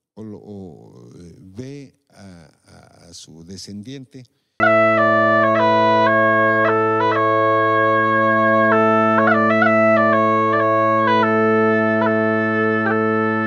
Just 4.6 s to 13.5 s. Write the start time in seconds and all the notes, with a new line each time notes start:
Already playing: A2 A3
4.63 E5 F#5
4.98 D5
5.44 C#5
5.55 E5
5.60 B4
6.07 C#5
6.65 A4 E5
7.00 B4
7.12 E5
7.16 C#5
8.72 A4
9.18 C#5
9.27 E5 F#5
9.34 D5
9.50 E5
9.62 F#5
9.66 E5
9.97 D5
10.13 C#5
10.53 D5
10.60 C#5
11.07 B4
11.23 A4
12.01 B4
12.06 A4
12.86 G4
12.91 A4